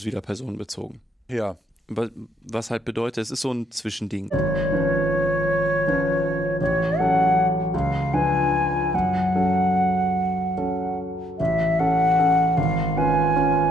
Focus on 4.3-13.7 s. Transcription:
X:1
M:6/8
L:1/8
Q:3/8=51
K:F#m
V:1 name="Flute"
c6 | c f z ^e g2 | f4- f z | [K:A] e f2 ^e g2 |]
V:2 name="Grand piano"
G,,, [^E,CB]3 [E,CB]2 | A,,, [F,CA]2 C,, [^E,DB]2 | F,, [F,CA]3 [F,CA]2 | [K:A] A,,, [CA] [CA] G,,, [C^EB] [CEB] |]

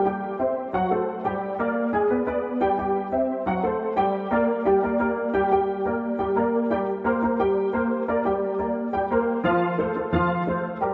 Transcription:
X:1
M:4/4
L:1/8
Q:1/4=176
K:Gm
V:1 name="Grand piano"
[G,Gg]2 [Cc=e]2 [^F,^F^f] [A,Ac]2 [G,Gg]- | [G,Gg] [B,Bd]2 [_A,_A_a] [=B,=Bd] [B,Bd]2 [G,Gg] | [G,Gg]2 [Cc=e]2 [^F,^F^f] [A,Ac]2 [G,Gg]- | [G,Gg] [B,Bd]2 [G,Gg] [B,Bd] [B,Bd]2 [G,Gg] |
[G,Gg]2 [B,Bd]2 [G,Gg] [B,Bd]2 [G,Gg] | z [B,Bc] [B,Bc] [G,Gg]2 [B,Bc]2 [B,Bd] | [G,Gg]2 [B,Bd]2 [G,Gg] [B,Bc]2 [F,Ff]- | [F,Ff] [A,Ac] [A,Ac] [F,Ff]2 [A,Ac]2 [G,GB] |]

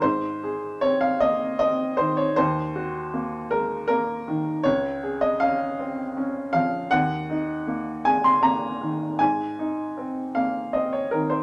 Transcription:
X:1
M:3/4
L:1/16
Q:1/4=79
K:Ebdor
V:1 name="Upright piano"
c4 d f e2 e2 c d | c6 B2 B4 | d3 e f2 z4 f2 | g6 a c' b4 |
a6 f2 e d B c |]
V:2 name="Upright piano"
A,,2 A2 C2 B,2 C2 E,2 | E,,2 G2 B,2 A,2 B,2 E,2 | D,,2 A2 D2 C2 D2 F,2 | E,,2 E2 B,2 A,2 B,2 E,2 |
A,,2 E2 C2 B,2 C2 E,2 |]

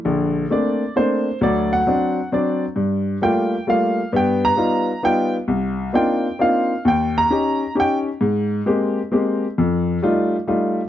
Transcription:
X:1
M:3/4
L:1/8
Q:"Swing" 1/4=132
K:Bb
V:1 name="Upright piano"
z2 d2 c2 | d ^f3 d z | z2 g2 f2 | g ^a3 g z |
z2 g2 f2 | g b3 g z | z6 | z6 |]
V:2 name="Upright piano"
[B,,,D,]2 [A,B,CD] z [A,B,CD] z | [D,,^F,]2 [F,CD] z [F,CD] z | G,,2 [G,A,B,F] z [G,A,B,F] z | [G,,=B,]2 [G,B,^DF] z [G,B,DF] z |
C,,2 [B,CDEF] z [B,CDEF] z | E,,2 [_DEG] z [DEG] z | _A,,2 [_A,B,CG] z [A,B,CG] z | F,,2 [G,A,EF] z [G,A,EF] z |]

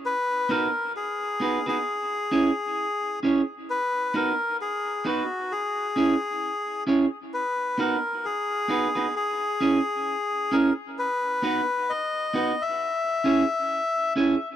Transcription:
X:1
M:4/4
L:1/16
Q:"Swing 16ths" 1/4=66
K:B
V:1 name="Melodica"
B2 A2 G3 G6- G z2 | B2 A2 G2 F2 G6 z2 | B2 A2 G4 G6 A2 | B4 d3 e6- e z2 |]
V:2 name="Clean electric guitar"
z2 [B,DFB] z3 [B,DFB] [B,DFB] z2 [CEGc] z3 [CEGc] z | z2 [B,DFB] z3 [B,DFB] z3 [CEGc] z3 [CEGc] z | z2 [B,DFB] z3 [B,DFB] [B,DFB] z2 [CEGc] z3 [CEGc] z | z2 [B,DFB] z3 [B,DFB] z3 [CEGc] z3 [CEGc] z |]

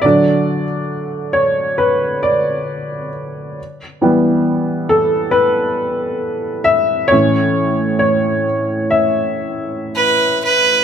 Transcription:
X:1
M:4/4
L:1/8
Q:1/4=67
K:Edor
V:1 name="Fiddle"
z8 | z8 | z6 B B |]
V:2 name="Upright piano"
d3 c B d2 z | z3 A B3 e | c2 c2 e3 z |]
V:3 name="Upright piano" clef=bass
[D,F,D] z6 z | z [E,G,B,]6- [E,G,B,] | [A,,E,C]3 z4 z |]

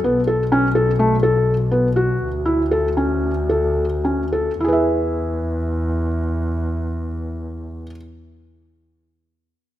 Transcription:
X:1
M:9/8
L:1/8
Q:3/8=70
K:Emix
V:1 name="Felt piano"
B, A C A A, A2 B, F- | F E A C2 A2 C A | [EGBe]8- [EGBe]- | [EGBe]8- [EGBe] |]
V:2 name="Double bass" clef=bass
B,,,8- B,,, | D,,8- D,, | E,,8- E,,- | E,,8- E,, |]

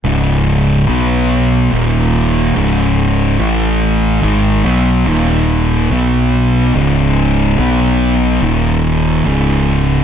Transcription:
X:1
M:4/4
L:1/8
Q:1/4=72
K:C#m
V:1 name="Distorted electric guitar" clef=bass
[C,,G,,C,]2 [B,,F,B,]2 [D,,^A,,D,]2 [C,,G,,C,]2 | [A,,E,A,]2 [G,,D,G,] [B,,F,B,] [D,,^A,,D,]2 [B,,F,B,]2 | [C,,G,,C,]2 [B,,F,B,]2 [D,,^A,,D,]2 [C,,G,,C,]2 |]
V:2 name="Distorted electric guitar" clef=bass
[C,,G,,C,]2 [B,,F,B,]2 [D,,^A,,D,]2 [C,,G,,C,]2 | [A,,E,A,]2 [G,,D,G,] [B,,F,B,] [D,,^A,,D,]2 [B,,F,B,]2 | [C,,G,,C,]2 [B,,F,B,]2 [D,,^A,,D,]2 [C,,G,,C,]2 |]
V:3 name="Fingered electric bass" clef=bass
C,,,2 B,,,2 D,,,2 C,,,2 | A,,,2 G,,, B,,, D,,,2 B,,,2 | C,,,2 B,,,2 D,,,2 C,,,2 |]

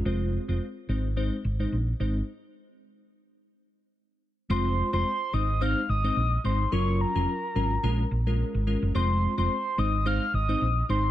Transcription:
X:1
M:4/4
L:1/16
Q:"Swing 16ths" 1/4=108
K:Abmix
V:1 name="Soft synth lead"
z16 | z16 | c'3 c'3 e'2 f'2 e'4 c'2 | d'2 b12 z2 |
c'3 c'3 e'2 f'2 e'4 c'2 |]
V:2 name="Synth keys"
[A,CFc]3 [A,CFc] z2 [A,CEc] z [A,CEc] z2 [A,CEc] z2 [A,CEc] z | z16 | [A,CFc]3 [A,CFc] z2 [A,CEc] z [A,CEc] z2 [A,CEc] z2 [A,CEc] z | [G,DFB]3 [G,DFB] z2 [G,DFB] z [A,DFB] z2 [A,DFB]3 [A,DFB]2 |
[A,CFc]3 [A,CFc] z2 [A,CEc] z [A,CEc] z2 [A,CEc] z2 [A,CEc] z |]
V:3 name="Fingered electric bass" clef=bass
F,,,3 F,,, z2 A,,,4 A,,,2 B,,,2 A,,,2 | z16 | F,,,3 F,,, z2 A,,,4 A,,,2 B,,,2 A,,,2 | G,,,3 F,,, z2 A,,,2 B,,,2 B,,,3 A,,,2 G,,, |
F,,,3 F,,, z2 A,,,4 A,,,2 B,,,2 A,,,2 |]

